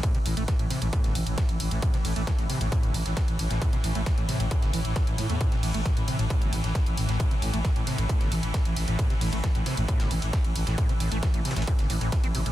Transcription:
<<
  \new Staff \with { instrumentName = "Synth drone" } { \clef bass \time 4/4 \key a \minor \tempo 4 = 134 <a, e>1~ | <a, e>1~ | <a, e>1~ | <a, e>1~ |
<a, e>1~ | <a, e>1~ | <a, e>1 | }
  \new Staff \with { instrumentName = "Acid bass" } { \clef bass \time 4/4 \key a \minor a,16 c16 a,16 a16 e16 a,16 c16 a,16 a,8 d16 r4 a,16 | a,16 c16 a,16 a16 e16 a,16 c16 a,16 a,8 d16 r4 a,16 | a,16 c16 a,16 a16 e16 a,16 c16 a,16 a,16 r16 e16 r8. a,16 a16 | a,16 c16 a,16 a16 e16 a,16 c16 a,16 a,8 d16 r4 a,16 |
a,16 c16 a,16 a16 e16 a,16 c16 a,16 a,8 d16 r4 a,16 | a,16 c16 a,16 a16 e16 a,16 c16 a,16 a,8 d16 r4 a,16 | a,16 c16 a,16 a16 e16 a,16 c16 a,16 a,16 r16 a,16 a,16 r16 c'16 c16 a,16 | }
  \new Staff \with { instrumentName = "FM bass" } { \clef bass \time 4/4 \key a \minor r8 a,,16 a,,16 r16 a,,16 r16 a,,16 r16 g,,16 a,,16 a,,16 r16 a,,16 a,,16 a,,16 | r8 a,,16 a,,16 r16 a,,16 r16 a,,16 r16 g,,16 a,,16 a,,16 r16 a,,16 a,,16 a,,16 | r8 a,,16 a,,16 r16 a,,16 r16 a,,16 r16 g,,16 a,,16 a,,16 r16 a,,16 a,16 e,16 | r8 a,,16 a,,16 r16 a,,16 r16 a,,16 r16 g,,16 a,,16 a,,16 r16 a,,16 a,,16 a,,16 |
r8 a,,16 a,,16 r16 a,,16 r16 a,,16 r16 g,,16 a,,16 a,,16 r16 a,,16 a,,16 a,,16 | r8 a,,16 a,,16 r16 a,,16 r16 a,,16 r16 g,,16 a,,16 a,,16 r16 a,,16 a,,16 a,,16 | r8 a,,16 a,,16 r16 a,,16 r16 a,,16 r16 g,,16 a,,16 a,,16 r16 a,,16 a,,16 a,,16 | }
  \new DrumStaff \with { instrumentName = "Drums" } \drummode { \time 4/4 <hh bd cymr>16 <hh cymr>16 <hh hho cymr>16 <hh cymr>16 <hh bd cymr sn>16 <hh cymr>16 <hh hho cymr sn>16 <hh cymr>16 <hh bd cymr>16 <hh cymr sn>16 <hh hho cymr>16 <hh cymr>16 <hh bd cymr sn>16 <hh cymr>16 <hh hho cymr>16 <hh cymr>16 | <hh bd cymr>16 <hh cymr sn>16 <hho cymr>16 <hh cymr>16 <hh bd cymr sn>16 <hh cymr>16 <hh hho cymr>16 <hh cymr>16 <hh bd cymr>16 <hh cymr>16 <hh hho cymr>16 <hh cymr sn>16 <hh bd cymr sn>16 <hh cymr>16 <hh hho cymr>16 <hh cymr sn>16 | <hh bd cymr>16 <hh cymr>16 <hh hho cymr>16 <hh cymr>16 <hh bd cymr sn>16 <hh cymr>16 <hh hho cymr sn>16 <hh cymr>16 <hh bd cymr>16 <hh cymr sn>16 <hh hho cymr>16 <hh cymr>16 <hh bd cymr sn>16 <hh cymr>16 <hh hho cymr>16 <hh cymr>16 | <hh bd cymr>16 <hh cymr sn>16 <hho cymr>16 <hh cymr>16 <hh bd cymr sn>16 <hh cymr>16 <hh hho cymr>16 <hh cymr>16 <hh bd cymr>16 <hh cymr>16 <hh hho cymr>16 <hh cymr sn>16 <hh bd cymr sn>16 <hh cymr>16 <hh hho cymr>16 <hh cymr sn>16 |
<hh bd cymr>16 <hh cymr>16 <hh hho cymr>16 <hh cymr>16 <hh bd cymr sn>16 <hh cymr>16 <hh hho cymr sn>16 <hh cymr>16 <hh bd cymr>16 <hh cymr sn>16 <hh hho cymr>16 <hh cymr>16 <hh bd cymr sn>16 <hh cymr>16 <hh hho cymr>16 <hh cymr>16 | <hh bd cymr>16 <hh cymr sn>16 <hho cymr>16 <hh cymr>16 <hh bd cymr sn>16 <hh cymr>16 <hh hho cymr sn>16 <hh cymr>16 <hh bd cymr>16 <hh cymr sn>16 <hh hho cymr>16 <hh cymr>16 <hh bd cymr sn>16 <hh cymr>16 <hh hho cymr>16 <hh cymr sn>16 | <hh bd cymr>16 <hh cymr>16 <hh hho cymr>16 <hh cymr>16 <hh bd cymr sn>16 <hh cymr>16 <hh hho cymr>32 <hh sn>32 <hh cymr sn>32 <hh sn>32 <hh bd cymr>16 <hh cymr sn>16 <hh hho cymr>16 <hh cymr>16 <hh bd cymr sn>16 <hh cymr>16 <hh hho cymr>16 <hh cymr>16 | }
>>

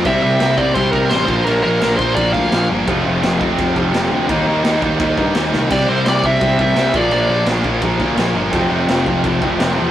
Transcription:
<<
  \new Staff \with { instrumentName = "Lead electric guitar" } { \time 4/4 \key bes \lydian \tempo 4 = 170 e''8 e''4 d''8 c''8 bes'8 c''8 c''8 | bes'8 bes'4 c''8 d''8 f''4 r8 | r1 | r1 |
d''8 c''8 d''8 e''4 e''4 d''8 | d''4 r2. | r1 | }
  \new Staff \with { instrumentName = "Distorted electric guitar" } { \time 4/4 \key bes \lydian <c g c' e' g'>2.~ <c g c' e' g'>8 <bes, f bes d' f'>8~ | <bes, f bes d' f'>2.~ <bes, f bes d' f'>8 r8 | <f, c f a c' f'>1 | <ees g bes ees'>1 |
<c g c' e'>2.~ <c g c' e'>8 <bes, f bes d'>8~ | <bes, f bes d'>2.~ <bes, f bes d'>8 r8 | <f, c f a c'>1 | }
  \new Staff \with { instrumentName = "Distorted electric guitar" } { \clef bass \time 4/4 \key bes \lydian <c g c'>8 <c g c'>8 <c g c'>8 <c g c'>8 <c g c'>8 <c g c'>8 <c g c'>8 <bes, f bes>8 | <bes, f bes>8 <bes, f bes>8 <bes, f bes>8 <bes, f bes>8 <bes, f bes>8 <bes, f bes>8 <bes, f bes>8 <bes, f bes>8 | <f, c f>8 <f, c f>8 <f, c f>8 <f, c f>8 <f, c f>8 <f, c f>8 <f, c f>8 <f, c f>8 | <ees bes ees'>8 <ees bes ees'>8 <ees bes ees'>8 <ees bes ees'>8 <ees bes ees'>8 <ees bes ees'>8 <ees bes ees'>8 <ees bes ees'>8 |
<c g c'>8 <c g c'>8 <c g c'>8 <c g c'>8 <c g c'>8 <c g c'>8 <c g c'>8 <bes, f bes>8 | <bes, f bes>8 <bes, f bes>8 <bes, f bes>8 <bes, f bes>8 <bes, f bes>8 <bes, f bes>8 <bes, f bes>8 <bes, f bes>8 | <f, c f>8 <f, c f>8 <f, c f>8 <f, c f>8 <f, c f>8 <f, c f>8 <f, c f>8 <f, c f>8 | }
  \new Staff \with { instrumentName = "Distorted electric guitar" } { \clef bass \time 4/4 \key bes \lydian <c g c'>8 <c g c'>8 <c g c'>8 <c g c'>8 <c g c'>8 <c g c'>8 <c g c'>8 <bes, f bes>8 | <bes, f bes>8 <bes, f bes>8 <bes, f bes>8 <bes, f bes>8 <bes, f bes>8 <bes, f bes>8 <bes, f bes>8 <bes, f bes>8 | <f, c f>8 <f, c f>8 <f, c f>8 <f, c f>8 <f, c f>8 <f, c f>8 <f, c f>8 <f, c f>8 | <ees bes ees'>8 <ees bes ees'>8 <ees bes ees'>8 <ees bes ees'>8 <ees bes ees'>8 <ees bes ees'>8 <ees bes ees'>8 <ees bes ees'>8 |
<c g c'>8 <c g c'>8 <c g c'>8 <c g c'>8 <c g c'>8 <c g c'>8 <c g c'>8 <bes, f bes>8 | <bes, f bes>8 <bes, f bes>8 <bes, f bes>8 <bes, f bes>8 <bes, f bes>8 <bes, f bes>8 <bes, f bes>8 <bes, f bes>8 | <f, c f>8 <f, c f>8 <f, c f>8 <f, c f>8 <f, c f>8 <f, c f>8 <f, c f>8 <f, c f>8 | }
  \new Staff \with { instrumentName = "Picked electric bass" } { \clef bass \time 4/4 \key bes \lydian c,8 c,8 c,4 c,8 c,8 a,,8 bes,,8 | bes,,8 bes,,8 bes,,8 bes,,8 bes,,8 d,8 bes,,8 g,,8 | f,,8 f,,8 f,,4 f,,8 f,,8 f,,8 d,8 | ees,8 ees,8 ees,8 ees,8 ees,8 g,8 ees,8 c,8 |
c,8 c,8 c,4 c,8 c,8 c,8 bes,,8 | bes,,8 bes,,8 bes,,8 bes,,8 bes,,8 d,8 bes,,8 g,,8 | f,,8 f,,8 f,,4 f,,8 f,,8 f,,8 e,8 | }
  \new DrumStaff \with { instrumentName = "Drums" } \drummode { \time 4/4 <cymc bd>4 <cymc sn>8 bd8 <cymc bd>8 bd8 <cymc sn>8 bd8 | cymc4 <cymc sn>8 bd8 <cymc bd>8 bd8 <cymc sn>4 | <cymc bd>4 <cymc sn>8 bd8 <cymc bd>8 bd8 <cymc sn>4 | <cymc bd>4 <cymc sn>8 bd8 <cymc bd>8 bd8 <cymc sn>8 sn8 |
<cymc bd>4 <cymc sn>8 bd8 <cymc bd>8 bd8 <cymc sn>8 bd8 | cymc4 <cymc sn>8 bd8 <cymc bd>8 bd8 <cymc sn>4 | <cymc bd>4 <cymc sn>8 bd8 <cymc bd>8 bd8 <cymc sn>4 | }
>>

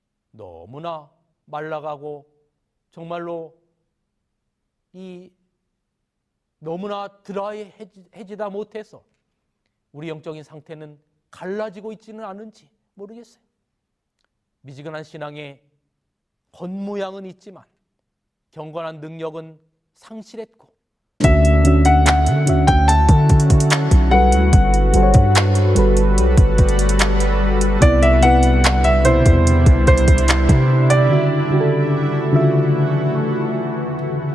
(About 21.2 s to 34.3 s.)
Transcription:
<<
  \new Staff \with { instrumentName = "Grand piano" } { \time 4/4 \key d \major \tempo 4 = 73 e''8. fis''16 fis''8. g''16 a''4. fis''8~ | fis''4 r2. | d''16 e''16 fis''8. e''16 c''4 c''4~ c''16 d''16~ | d''2.~ d''8 r8 | }
  \new Staff \with { instrumentName = "FM electric piano" } { \time 4/4 \key d \major <d cis' fis' e''>8 <d cis' fis' e''>4 <d cis' fis' e''>4. r8 <g fis' a' b'>8~ | <g fis' a' b'>8 <g fis' a' c'' cis''>4 <g fis' a' b'>4. r4 | <c b e' d''>8 <c b e' b'>4 <b, c e' e''>4. r4 | <cis d fis' e''>8 <cis d fis' g' a'>4 <cis d f' fis' e''>4. r4 | }
  \new Staff \with { instrumentName = "Ambient pad" } { \time 4/4 \key d \major <d cis' e' fis'>2.~ <d cis' e' fis'>8 <g a' b'>8~ | <g a' b'>1 | <d g d' e'>1 | <e a fis'>1 | }
  \new Staff \with { instrumentName = "808-style bass" } { \clef bass \time 4/4 \key d \major d,4~ d,16 d16 d,16 d,8 d4 b,,8 d,16 | g,,8 g,,16 g,8. g,,8 b,,16 g,,4.~ g,,16 | c,4.~ c,16 e,8 c,16 c,16 c,8 c8. | r1 | }
  \new DrumStaff \with { instrumentName = "Drums" } \drummode { \time 4/4 <hh bd>16 hh16 hh16 hh16 <hc hh>16 hh16 hh16 <hh bd>16 hh16 <hh bd>16 <hh bd>32 hh32 <hh bd>32 hh32 <hc hh>16 <hh bd>8 hh16 | <hh bd>16 hh16 hh16 <hh bd>16 <hc hh>16 hh16 hh16 hh16 hh16 <hh bd>16 <hh bd>32 hh32 hh32 hh32 <hc hh>16 hh8 hh16 | <hh bd>16 hh16 hh16 hh16 <hc hh>16 hh16 hh16 <hh bd>16 hh16 <hh bd>16 <hh bd>32 hh32 <hh bd>32 hh32 <hc hh>16 <hh bd>8 hh16 | r4 r4 r4 r4 | }
>>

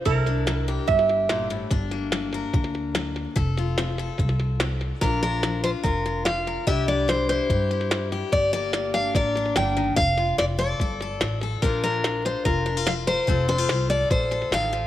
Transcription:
<<
  \new Staff \with { instrumentName = "Steel-string acoustic guitar" } { \time 4/4 \key bes \major \tempo 4 = 145 r1 | r1 | r1 | bes'8 bes'4 c''8 bes'4 f''4 |
e''8 d''8 c''8 c''2 r8 | d''8 d''4 f''8 d''4 g''4 | f''4 d''8 d''2 r8 | bes'8 bes'4 c''8 bes'4 f''8 c''8~ |
c''8 c''4 d''8 c''4 f''4 | }
  \new Staff \with { instrumentName = "Resonator guitar played with a steel bar" } { \time 4/4 \key bes \major bes'2 e''4. r8 | r1 | r1 | r1 |
r1 | r1 | r1 | r1 |
r1 | }
  \new Staff \with { instrumentName = "Steel-string acoustic guitar" } { \time 4/4 \key bes \major << { e'8 d'4 g'2~ g'8 | d'8 bes4 bes'2~ bes'8 | a'8 f'4 a'2~ a'8 | <f d' f'>8 d'4 f'8 f'8 f'4 bes'8 |
<g d' e' g'>8 d'4 e'8 g'8 e'4 g'8~ | g'8 bes4 d'8 bes'8 d'4. | r8 f'4 a'8 a'8 a'4 a'8 | <f d' f'>8 d'4 f'8 f'8 d'16 f'8. bes'8 |
<c' f' a'>8 d'16 f'8. a'8 a'8 a'4. | } \\ { c4 g4 g,4 bes,8 a,8 | g,4 g4 d4 g4 | f4 c'4 c4 c'4 | bes,4 f4 bes,4 f4 |
c4 g4 g,4 g4 | g,4 g4 d4 d8 ees8 | f4 c'4 c4 c'4 | bes,4 f4 bes,4 f4 |
f4 c'4 c4 ees8 f8 | } >> }
  \new Staff \with { instrumentName = "Upright bass" } { \clef bass \time 4/4 \key bes \major c,2 g,,2 | g,,2 d,2 | f,,2 c,2 | bes,,2 f,,2 |
c,2 g,2 | g,,2 a,,4 g,,4 | f,,4 f,,4 g,,4 a,,4 | bes,,2 f,,2 |
f,,4 c,4 bes,,4 a,,4 | }
  \new DrumStaff \with { instrumentName = "Drums" } \drummode { \time 4/4 <bd sn>8 sn8 <hhp sn>8 sn8 <bd sn>16 sn16 sn8 <hhp sn>8 sn8 | <bd sn>8 sn8 <hhp sn>8 sn8 <bd sn>16 sn16 sn8 <hhp sn>8 sn8 | <bd sn>8 sn8 <hhp sn>8 sn8 <bd sn>16 sn16 sn8 <hhp sn>8 sn8 | <bd sn>8 sn8 <hhp sn>8 sn8 <bd sn>8 sn8 <hhp sn>8 sn8 |
<bd sn>8 sn8 <hhp sn>8 sn8 <bd sn>8 sn16 sn16 <hhp sn>8 sn8 | <bd sn>8 sn8 <hhp sn>8 sn8 <bd sn>8 sn16 sn16 <hhp sn>8 sn8 | <bd sn>8 sn8 <hhp sn>8 sn8 <bd sn>8 sn8 <hhp sn>8 sn8 | <bd sn>8 sn8 <hhp sn>8 sn8 <bd sn>8 sn8 <hhp sn>8 sn8 |
<bd sn>8 sn8 <hhp sn>8 sn8 <bd sn>8 sn16 sn16 <hhp sn>8 sn8 | }
>>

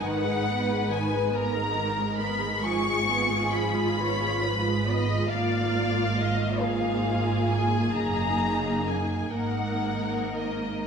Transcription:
<<
  \new Staff \with { instrumentName = "Violin section" } { \time 12/8 \key ees \minor \tempo 4. = 45 ges''4 aes''8 bes''4 ces'''8 des'''4 ces'''2 | d''4 ees''8 f''4 aes''8 bes''4 aes''8 ges''4 ees''8 | }
  \new Staff \with { instrumentName = "Violin section" } { \time 12/8 \key ees \minor ces''4. bes'4. aes'4. des''8 ces''8 ees''8 | f''4. aes'2. bes'4. | }
  \new Staff \with { instrumentName = "Viola section" } { \clef bass \time 12/8 \key ees \minor << { ees'2. f'2. | f'4. f'4. ees'4. ees'4. | } \\ { ees16 aes16 ces'16 aes16 ees16 aes16 ces'16 aes16 ees16 aes16 ces'16 aes16 f16 aes16 ces'16 aes16 f16 aes16 ces'16 aes16 f16 aes16 ces'16 aes16 | bes4. bes4. bes4. bes4. | } >> }
  \new Staff \with { instrumentName = "Cello section" } { \clef bass \time 12/8 \key ees \minor aes,1. | aes,2. ges,4. aes,4. | }
  \new Staff \with { instrumentName = "Double bass section" } { \clef bass \time 12/8 \key ees \minor aes,,1. | aes,,2. ges,,4. aes,,4. | }
>>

